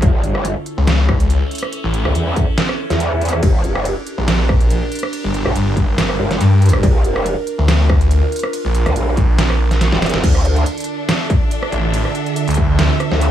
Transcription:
0.02 A1 C#4 E4 A4, kick, closed hi-hat
0.24 G1, closed hi-hat
0.35 cross-stick
0.45 closed hi-hat
0.66 closed hi-hat
0.78 C#2
0.87 snare, closed hi-hat
1.09 kick, cross-stick
1.20 closed hi-hat
1.30 closed hi-hat
1.51 closed hi-hat
1.55 closed hi-hat
1.58 closed hi-hat
1.63 cross-stick
1.73 closed hi-hat
1.84 A1
1.94 closed hi-hat
2.05 C#2, cross-stick
2.15 E2, closed hi-hat
2.36 kick, closed hi-hat
2.58 snare, closed hi-hat
2.69 cross-stick
2.90 E2, snare, closed hi-hat
3.00 closed hi-hat
3.21 closed hi-hat
3.25 closed hi-hat
3.29 closed hi-hat
3.33 cross-stick
3.43 G1 D4 G4 A#4, kick, closed hi-hat, ride
3.64 F1, closed hi-hat
3.75 cross-stick
3.85 closed hi-hat, ride
4.07 closed hi-hat
4.18 A#1
4.28 snare, closed hi-hat, ride
4.49 kick, cross-stick
4.61 closed hi-hat
4.70 closed hi-hat, ride
4.92 closed hi-hat
4.95 closed hi-hat
4.99 closed hi-hat
5.03 cross-stick
5.13 closed hi-hat, ride
5.24 G1
5.34 closed hi-hat
5.46 A#1, cross-stick
5.55 G1, closed hi-hat, ride
5.77 kick, closed hi-hat
5.98 snare, closed hi-hat, ride
6.10 cross-stick
6.19 G1
6.31 snare, closed hi-hat
6.41 G2, closed hi-hat, ride
6.62 closed hi-hat
6.66 closed hi-hat
6.69 closed hi-hat
6.73 cross-stick
6.83 A#1 D4 F4, kick, closed hi-hat, ride
7.04 F1, closed hi-hat
7.16 cross-stick
7.26 closed hi-hat, ride
7.47 closed hi-hat
7.58 D2
7.68 snare, closed hi-hat, ride
7.90 kick, cross-stick
8.01 closed hi-hat
8.11 closed hi-hat, ride
8.32 closed hi-hat
8.36 closed hi-hat
8.39 closed hi-hat
8.43 cross-stick
8.53 closed hi-hat, ride
8.65 A#1
8.75 closed hi-hat
8.86 D2, cross-stick, closed hi-hat
8.96 A#1, closed hi-hat, ride
9.17 A#1, kick, closed hi-hat
9.39 snare, closed hi-hat, ride
9.50 A#1, cross-stick
9.71 snare, closed hi-hat
9.81 snare, closed hi-hat, ride
9.92 F1, snare
10.02 snare, closed hi-hat
10.06 closed hi-hat
10.09 closed hi-hat
10.14 F1, snare
10.24 D2 D3 D4 F4 A4 A5, kick, closed hi-hat, ride, crash
10.35 cross-stick
10.45 closed hi-hat
10.56 A4, closed hi-hat
10.66 closed hi-hat, ride
10.78 closed hi-hat
10.80 closed hi-hat
10.84 closed hi-hat
11.03 E5
11.09 snare, closed hi-hat, ride
11.30 kick, closed hi-hat
11.51 closed hi-hat, ride
11.63 cross-stick
11.72 A1, closed hi-hat
11.94 closed hi-hat, ride
12.05 cross-stick
12.15 closed hi-hat
12.26 closed hi-hat
12.36 closed hi-hat, ride
12.48 D2, closed hi-hat
12.50 closed hi-hat
12.54 kick, closed hi-hat
12.79 snare, closed hi-hat, ride
13.00 cross-stick, closed hi-hat
13.11 D2, snare
13.21 closed hi-hat, ride

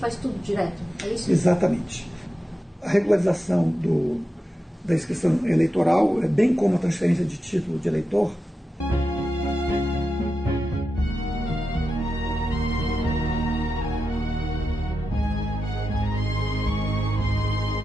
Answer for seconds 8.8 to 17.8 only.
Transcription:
Already playing: C#2 F3 C#4 G#5
8.89 C#2 C#3 C#4 F4 F5, taiko
9.15 C#2 C#3 F3 C#4
9.42 C#2 C#3 G#3 C#4
9.67 C#2 C#3 C#4 F4, taiko
9.93 C#2 C#3 G#3 C#4
10.19 C#2 C#3 G#3 C#4, taiko high
10.45 C#2 C#3 C#4 F4, taiko low-mid
10.71 C#2 C#3 G#3 C#4, taiko low
10.97 D#1 D#2 D#3 A#3 D#4 F#4 A#4 F#5, taiko
11.24 D#4
11.48 D#4 F5, taiko mid
11.75 D#3 F#5, taiko
11.89 G#5
12.01 F#3 A#5
12.27 D#4
12.53 D#3 C6, taiko
12.79 F#3, taiko mid
13.04 D#3 A#5, taiko
13.31 D#4
13.57 D#4
13.82 D#3 G#5, taiko
14.09 F#3 F#5
14.35 D#4
14.60 D#3, taiko
14.87 F#3
15.11 G#1 G#2 D#3 G#3 C4 D#4 G#4 G#5, taiko
15.38 G#4
15.64 G#4 F#5
15.89 G#3 G#5, taiko
16.03 A#5
16.16 C4 C6
16.41 G#4
16.67 G#3 C#6, taiko
16.93 C4
17.19 G#3 C6, taiko
17.45 G#4
17.71 G#4

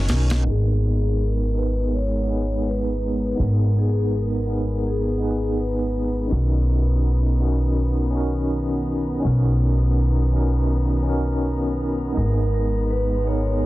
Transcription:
Already playing: D#3 C#4 D#4 F#4 A#4 A#5
0.09 B1, snare, ride
0.30 snare, ride
0.42 G#1 G#3 B3 D#4 A#5
0.47 G#4 A#4
1.21 A#4
1.54 B3 D#4 G#4 A#4
1.58 B4
1.94 C#5
2.25 B3 D#4
2.29 G#4 B4
2.68 B4
3.35 B3 D#4
3.39 G#1 G#4 A#4
3.78 G#4
4.15 A#4
4.46 B3 D#4 G#4 A#4
4.80 A#4
4.88 G#4
5.18 B3 D#4
5.22 G#4 B4
5.60 B4
6.28 D#3 C#4 D#4
6.32 B1 F#4 A#4
7.39 C#4 D#4 F#4 A#4
8.11 C#4 D#4
8.15 F#4 A#4
9.20 C#4 D#4
9.24 B1 F#4 A#4
10.32 C#4 D#4 F#4 A#4
11.02 C#4 D#4
11.07 F#4 A#4
12.12 B3 D#4
12.17 G#1 G#3 G#4 A#4 A#5
12.54 A#4
12.90 B4
13.24 B3 D#4 G#4 A#4 C#5

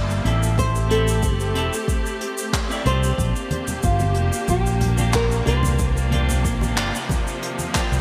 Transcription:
Already playing: G1 F3 G3 A#3 D5 A5
0.10 shaker
0.24 A1 C4 E4 G4 A4, closed hi-hat
0.43 shaker
0.58 A3 C4 G4 C5, kick, shaker
0.76 shaker
0.89 C4 E4 G4 A4, closed hi-hat
1.08 shaker
1.23 G1, kick, shaker
1.40 shaker
1.54 E1 C4 E4 G4 A4, closed hi-hat
1.73 shaker
1.88 kick, shaker
2.06 shaker
2.21 closed hi-hat
2.38 shaker
2.53 kick, clap, shaker
2.69 C4 E4 G4 D5, shaker
2.83 C2 C4 D4 C5, closed hi-hat
2.88 F4 G4
3.04 shaker
3.18 A#1 A#3 D4 G4, kick, shaker
3.36 shaker
3.51 closed hi-hat, high conga
3.68 low conga, shaker
3.83 G1 F4, kick, shaker
4.00 high bongo, high conga, shaker
4.14 F1, closed hi-hat
4.33 high bongo, shaker
4.48 A#1 G4, kick, high conga, shaker
4.66 shaker
4.81 closed hi-hat, low conga
4.97 C4 D4 F4 G4, high conga, shaker
5.13 A#4, kick, clap, shaker
5.32 shaker
5.45 C2 A#3 D4 F4 G4 C5, closed hi-hat, high bongo
5.63 high conga, low conga, shaker
5.79 C3 F3, kick, shaker
5.97 shaker
6.11 A#3 D4 F4 G4, closed hi-hat, high conga
6.29 low conga, shaker
6.45 A#1, kick, shaker
6.61 high bongo, high conga, shaker
6.76 G1 A#3 D4 F4 G4, clap, closed hi-hat
6.95 shaker
7.09 kick, high conga, shaker
7.28 shaker
7.43 closed hi-hat
7.59 high conga, shaker
7.74 A#3 D4 F4 G4, kick, clap, shaker
7.92 C2, shaker

